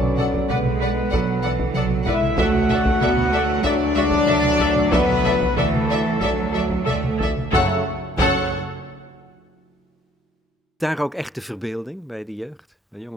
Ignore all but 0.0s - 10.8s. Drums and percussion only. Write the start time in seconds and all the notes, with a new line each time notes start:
0.03 taiko mid
0.18 taiko mid
0.34 taiko
0.50 taiko mid
0.65 taiko mid
1.13 taiko
1.59 taiko
1.74 taiko mid
1.90 taiko mid
2.06 taiko
2.22 taiko mid
2.38 taiko
2.54 taiko mid
2.70 taiko mid
2.86 taiko
3.01 taiko mid
3.17 taiko mid
3.64 taiko
4.11 taiko
4.27 taiko mid
4.43 taiko mid
4.59 taiko
4.76 taiko mid
4.92 taiko
5.08 taiko mid
5.24 taiko mid
5.40 taiko
5.57 taiko mid
5.73 taiko mid
6.21 taiko
6.70 taiko
6.87 taiko mid
7.04 taiko mid
7.20 taiko
7.37 taiko mid
7.53 taiko
8.18 taiko